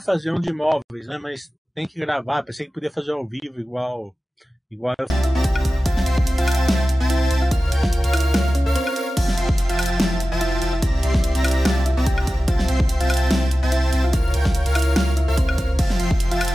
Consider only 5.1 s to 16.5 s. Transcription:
Already playing: C2 F4 F5
5.24 E4 E5, closed hi-hat
5.35 C2 C4 G4 D5 E5 A#5 A#6
5.44 G4 G5, kick, closed hi-hat
5.56 high woodblock
5.65 C2 C4 G4 D5 E5 A#5 A#6, kick, closed hi-hat
5.86 C2 C4 F4 C5 E5 F5 G5 A5 A6, kick, closed hi-hat
5.97 snare
6.06 C2 C4 C5 E5 G5 C6 C7, closed hi-hat
6.18 kick
6.27 closed hi-hat
6.38 C2 C4 F4 C5 E5 F5 G5 A5 A6, closed hi-hat
6.48 closed hi-hat, open hi-hat, high woodblock
6.55 closed hi-hat
6.68 C2 C4 E4 C5 E5 G5 A5 A6, snare, closed hi-hat
6.89 closed hi-hat
7.00 C2 C4 C5 E5 G5 A5 A6
7.10 E4 E5, closed hi-hat
7.31 C2 C4 C5 E5 G5 A5 A6, closed hi-hat
7.42 F4 F5
7.51 C#2 A#4 C#5 F5 F6, kick, closed hi-hat
7.72 C#2 A#4 C#5 G5 G6, closed hi-hat
7.83 F4 F5, kick, snare
7.93 closed hi-hat
8.04 C#2 A#4 C#5 F5 F6, closed hi-hat
8.13 E4 E5, closed hi-hat, open hi-hat, high woodblock
8.20 closed hi-hat
8.34 C#2 F4 A#4 C#5 F5 F6, snare, closed hi-hat, high woodblock
8.55 C#4 C#5, closed hi-hat
8.66 C#2 A#4 C#5 F5 F6
8.75 C4 C5, closed hi-hat
8.87 high woodblock
8.96 A#4 C#5 F5 F6, closed hi-hat
9.17 F1 F3 F4 E5 F5 G5 A5 A6, kick, closed hi-hat, crash
9.28 snare
9.37 F1 F3 F4 E5 G5 C6 C7, closed hi-hat
9.49 kick
9.58 closed hi-hat
9.69 F1 F3 F4 E5 F5 G5 A5 A6, closed hi-hat
9.79 closed hi-hat, open hi-hat, high woodblock
9.86 closed hi-hat
9.99 F1 F3 E4 F4 E5 G5 A5 A6, snare, closed hi-hat
10.20 closed hi-hat
10.31 F1 F3 F4 E5 G5 A5 A6
10.41 E4 E5, closed hi-hat
10.62 F1 F3 F4 E5 G5 A5 A6, closed hi-hat
10.73 E4 E5
10.82 C2 C4 G4 D5 E5 A#5 A#6, kick, closed hi-hat
11.03 C2 C4 G4 D5 E5 C6 C7, closed hi-hat
11.14 E4 E5, kick, snare
11.24 closed hi-hat
11.35 C2 C4 G4 D5 E5 A#5 A#6, closed hi-hat
11.44 E4 E5, closed hi-hat, open hi-hat, high woodblock
11.51 closed hi-hat
11.65 C2 C4 F4 G4 D5 E5 F5 A5 A6, snare, closed hi-hat, high woodblock
11.86 E4 E5, closed hi-hat
11.97 C2 C4 G4 D5 E5 A#5 A#6
12.06 G4 G5, kick, closed hi-hat
12.18 high woodblock
12.27 C2 C4 G4 D5 E5 A#5 A#6, kick, closed hi-hat
12.48 C2 C4 F4 C5 E5 F5 G5 A5 A6, kick, closed hi-hat
12.59 snare
12.68 C2 C4 C5 E5 G5 C6 C7, closed hi-hat
12.80 kick
12.89 closed hi-hat
13.00 C2 C4 F4 C5 E5 F5 G5 A5 A6, closed hi-hat
13.10 closed hi-hat, open hi-hat, high woodblock
13.17 closed hi-hat
13.30 C2 C4 E4 C5 E5 G5 A5 A6, snare, closed hi-hat
13.51 closed hi-hat
13.63 C2 C4 C5 E5 G5 A5 A6
13.72 E4 E5, closed hi-hat
13.93 C2 C4 C5 E5 G5 A5 A6, closed hi-hat
14.04 F4 F5
14.13 C#2 A#4 C#5 F5 F6, kick, closed hi-hat
14.34 C#2 A#4 C#5 G5 G6, closed hi-hat
14.45 F4 F5, kick, snare
14.55 closed hi-hat
14.66 C#2 A#4 C#5 F5 F6, closed hi-hat
14.75 E4 E5, closed hi-hat, open hi-hat, high woodblock
14.82 closed hi-hat
14.96 C#2 F4 A#4 C#5 F5 F6, snare, closed hi-hat, high woodblock
15.17 E4 E5, closed hi-hat
15.28 C#2 A#4 C#5 F5 F6
15.37 C4 C5, kick, closed hi-hat
15.49 high woodblock
15.58 C#2 A#4 C#5 F5 F6, kick, closed hi-hat
15.79 F1 F3 F4 E5 F5 G5 A5 A6, kick, closed hi-hat, crash
15.90 snare
16.00 F1 F3 F4 E5 G5 C6 C7, closed hi-hat
16.11 kick
16.20 closed hi-hat
16.31 F1 F3 F4 E5 F5 G5 A5 A6, closed hi-hat
16.41 closed hi-hat, open hi-hat, high woodblock
16.48 closed hi-hat

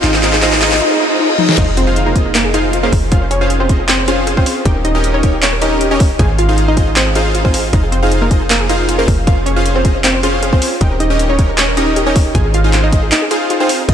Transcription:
Already playing: riser
0.04 G#1 D#4 F4 G#4 C5 D#5 F5, clap, closed hi-hat
0.14 G#4, clap
0.23 D#4 F4 G#4 C5 D#5 F5, clap, closed hi-hat
0.33 G#4, clap
0.42 D#4 F4 G#4 C5 D#5 F5, clap, closed hi-hat
0.52 G#4, clap
0.62 D#4 F4 G#4 C5 D#5 F5, clap, closed hi-hat
0.72 G#4, clap
0.81 D#4, reverse cymbal
0.91 G#4
1.00 D#4
1.10 G#4
1.19 D#4
1.30 G#4
1.39 D#4, high tom
1.49 G#4, snare
1.58 F1 D#4 F4 G#4 C5 D#5 F5, kick, closed hi-hat, crash, impact
1.68 G#4
1.77 C4 F4 C5, closed hi-hat
1.87 D#4 F4 G#4 C5 F5
1.96 closed hi-hat
2.06 A#3 D#4 A#4
2.16 D#4 F4 G#4 C5 D#5, kick, closed hi-hat
2.26 F4
2.35 A#3 A#4, clap, closed hi-hat
2.45 G#4
2.54 D#4 F4 G#4 C5 F5, closed hi-hat
2.73 F4, closed hi-hat
2.83 A#3 C#4 F4 G#4 A#4 C5 F5
2.92 F1 C5, kick, open hi-hat
3.11 C#4 F4 G#4 C5 F5, kick, closed hi-hat
3.22 C5
3.31 C#4 G#4 C#5, closed hi-hat
3.41 C#4 F4 G#4 C5 F5
3.50 closed hi-hat
3.60 C4 F4 C5
3.69 C#4 F4 G#4 C5 D#5, kick, closed hi-hat
3.80 G#4
3.88 C4 C5, clap, closed hi-hat
3.99 C5
4.08 C#4 F4 G#4 C5 F5, closed hi-hat
4.27 G#4, closed hi-hat
4.37 C4 C#4 F4 G#4 C5 F5, kick
4.46 C5, open hi-hat
4.65 D#1 C#4 D#4 G4 A#4 D#5 G5, kick, closed hi-hat
4.76 A#4
4.85 D#4 G4 D#5, closed hi-hat
4.95 C#4 D#4 G4 A#4 D#5
5.04 closed hi-hat
5.14 C#4 D#4 C#5
5.23 C#4 D#4 G4 A#4 C#5, kick, closed hi-hat
5.33 G4
5.42 C#4 C#5, clap, closed hi-hat
5.53 A#4
5.62 C#4 D#4 G4 A#4 D#5, closed hi-hat
5.81 G4, closed hi-hat
5.91 C#4 D#4 G4 A#4 C#5 D#5
6.00 A#4, kick, open hi-hat
6.19 G#1 D#4 F4 G#4 C5 F5 G#5, kick, closed hi-hat
6.30 G#4
6.39 F4 F5, closed hi-hat
6.49 D#4 F4 G#4 C5 F5
6.58 closed hi-hat
6.68 D#4 D#5
6.77 D#4 F4 G#4 C5 D#5, kick, closed hi-hat
6.87 F4
6.96 C4 C5, clap, closed hi-hat
7.06 G#4
7.15 D#4 F4 G#4 C5 F5, closed hi-hat
7.35 F4, closed hi-hat
7.45 C4 D#4 F4 G#4 C5 F5, kick
7.54 G#4, open hi-hat
7.73 F1 D#4 F4 G#4 C5 D#5 F5, kick, closed hi-hat
7.83 G#4
7.92 C4 F4 C5, closed hi-hat
8.03 D#4 F4 G#4 C5 F5
8.12 closed hi-hat
8.22 A#3 D#4 A#4
8.31 D#4 F4 G#4 C5 D#5, kick, closed hi-hat
8.41 G#4
8.50 A#3 A#4, clap, closed hi-hat
8.60 G#4
8.69 D#4 F4 G#4 C5 F5, closed hi-hat
8.89 F4, closed hi-hat
8.98 A#3 C#4 F4 G#4 A#4 C5 F5
9.08 F1 C5, kick, open hi-hat
9.27 C#4 F4 G#4 C5 F5, kick, closed hi-hat
9.37 C5
9.46 C#4 G#4 C#5, closed hi-hat
9.56 C#4 F4 G#4 C5 F5
9.66 closed hi-hat
9.76 C4 F4 C5
9.85 C#4 F4 G#4 C5 D#5, kick, closed hi-hat
9.95 C5
10.04 C4 C5, clap, closed hi-hat
10.14 C5
10.23 C#4 F4 G#4 C5 F5, closed hi-hat
10.43 G#4, closed hi-hat
10.53 C4 C#4 F4 G#4 C5 F5, kick
10.62 C5, open hi-hat
10.81 D#1 C#4 D#4 G4 A#4 D#5 G5, kick, closed hi-hat
10.91 A#4
11.00 D#4 G4 D#5, closed hi-hat
11.10 C#4 D#4 G4 A#4 D#5
11.19 closed hi-hat
11.30 C#4 D#4 C#5
11.39 C#4 D#4 G4 A#4 C#5, kick, closed hi-hat
11.49 A#4
11.58 C#4 C#5, clap, closed hi-hat
11.68 A#4
11.77 C#4 D#4 G4 A#4 D#5, closed hi-hat
11.96 G4, closed hi-hat
12.06 C#4 D#4 G4 A#4 C#5 D#5
12.16 A#4, kick, open hi-hat
12.35 G#1 D#4 F4 G#4 C5 F5 G#5, kick, closed hi-hat
12.45 G#4
12.54 F4 F5, closed hi-hat
12.64 D#4 F4 G#4 C5 F5
12.73 clap, closed hi-hat
12.84 D#4 D#5
12.92 D#4 F4 G#4 C5 D#5, kick, closed hi-hat
13.03 G#4
13.12 D#4 D#5, clap, closed hi-hat
13.22 G#4
13.31 D#4 F4 G#4 C5 F5, closed hi-hat
13.50 F4, closed hi-hat
13.60 C4 D#4 F4 G#4 C5 F5
13.69 C5, open hi-hat
13.89 F1 D#4 F4 G#4 C5 D#5 F5, kick, closed hi-hat, crash

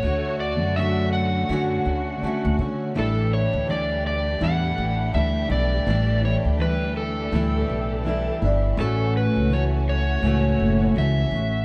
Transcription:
Already playing: A3 F#4 C#5
0.02 D2 D3 A3 F#4
0.40 D5
0.61 F#2
0.76 D3 A3 C#4 F#4 E5
1.13 F#5
1.49 F#2 D3 A3 C#4 F#4
1.85 D2
2.22 D3 A3 C#4 F#4, muted upright bass stroke
2.45 D2
2.58 D3 A3 C#4 F#4
2.94 A1 A2 E3 G3 A3 D4 E4 G4
2.99 A4
3.33 C#5
3.53 D2
3.67 E3 G3 D4 E4 D5
4.07 D5
4.40 E2 A2 E3 G3 D4 E4 F#5
4.78 A1
5.13 D2 E3 G3 D4 E4 E5
5.49 B1 G3 D4 E4 D5
5.86 A1 A2 E3 G3 D4 E4
6.22 G3 D4 E4 C#5
6.45 D2
6.58 E3 G3 D4 E4 B4
6.97 A4
7.32 D2 A2 E3 G3 D4 E4
7.69 B1
8.04 E3 G3 D4 E4
8.42 G1 G3 D4 E4
8.76 A1 A2 E3 A3 C#4 F#4
8.81 A4
9.17 B4
9.36 C#2
9.50 E3 A3 C#4 F#4 C#5
9.89 C#5
10.22 C#2 A2 E3 A3 C#4 F#4
10.60 F#1
10.95 C#2 E3 A3 C#4 F#4 E5
11.31 A1 C#4 F#4
11.35 A3

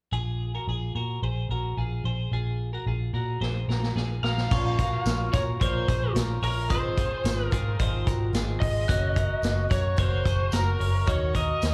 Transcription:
0.12 A#1 F4 G#4
0.55 F#4 A#4
0.68 A#1 F4 G#4
0.95 A#2 F#4 A#4
1.22 A#1 G#4 C5
1.49 A#1 F#4 A#4
1.77 A#1 F4 G#4
2.04 A#1 G#4 C5
2.32 A#1 F4 G#4
2.73 F#4 A#4
2.86 A#1 F4 G#4
3.13 A#2 F#4 A#4
3.41 A#1 G#4 C5, snare
3.68 A#1 F#4 A#4, snare
3.83 snare
3.96 A#1 F4 G#4, snare
4.23 A#1 F#4 A#4 F5, snare
4.38 snare
4.51 A#1 A#2 F3 A#3 C#4 F4 C#6, kick, crash, tambourine
4.78 A#3 C#4 F4 F#4 A#4, kick, closed hi-hat, tambourine
5.05 A#1 F3 A#3 C#4 F4, snare, closed hi-hat, tambourine
5.33 A#2 A#3 C#4 F4 F#4 A#4 C#5, kick, closed hi-hat, tambourine
5.61 A#1 A#2 F3 A#3 C#4 F4 A#4 C5 C#5, kick, closed hi-hat
5.88 A#1 F4 G#4 C5, kick, closed hi-hat, tambourine
6.15 A#1 F3 A#3 C#4 F4 A#4, snare, closed hi-hat, tambourine
6.42 A#1 A#3 C#4 F4 A#4 C#5, open hi-hat, tambourine
6.69 G#1 G#2 D#3 F3 G#3 C4 F4 C5 D#6, kick, closed hi-hat, tambourine
6.97 F3 G#3 C4 F4 G#4, kick, closed hi-hat, tambourine
7.24 G#1 F3 G#3 C4 F4, snare, closed hi-hat, tambourine
7.43 A#4
7.51 G#2 F3 G#3 C4 F4 G#4, kick, closed hi-hat, tambourine
7.79 G#1 G#2 D#3 F3 G#3 C4 F4 G#4 C5, kick, closed hi-hat
8.06 G#1 F3 G#3 C4 F4 F#4 A#4, kick, closed hi-hat, tambourine
8.33 G#1 F3 G#3 C4 F4 G#4, snare, closed hi-hat, tambourine
8.60 G#1 F3 G#3 C4 F4 D#5, kick, open hi-hat
8.87 F#1 F#2 C#3 F#3 A#3 C#4 F#4 F#6, kick, closed hi-hat, tambourine
9.14 F#3 A#3 C#4 F#4 A#4, kick, closed hi-hat, tambourine
9.42 F#1 F#3 A#3 C#4 F#4, snare, closed hi-hat, tambourine
9.69 F#2 F#3 A#3 C#4 F#4 A#4 C#5, kick, closed hi-hat, tambourine
9.97 F#1 F#2 C#3 F#3 A#3 C#4 F#4 A#4 C5 C#5, kick, closed hi-hat
10.24 F#1 F#3 A#3 C#4 F#4 G#4 C5, kick, closed hi-hat, tambourine
10.51 F#1 F#3 A#3 C#4 F#4 A#4, snare, closed hi-hat, tambourine
10.78 F#1 F#3 A#3 C#4 F#4 A#4 C#5, open hi-hat
11.06 D#2 D#3 A#3 D#4 F#4 C#5 F6, kick, closed hi-hat, tambourine
11.34 A#3 D#4 F#4 A#4 D#5, kick, closed hi-hat, tambourine
11.61 D#2 D#3 A#3 D#4 F#4, snare, closed hi-hat, tambourine

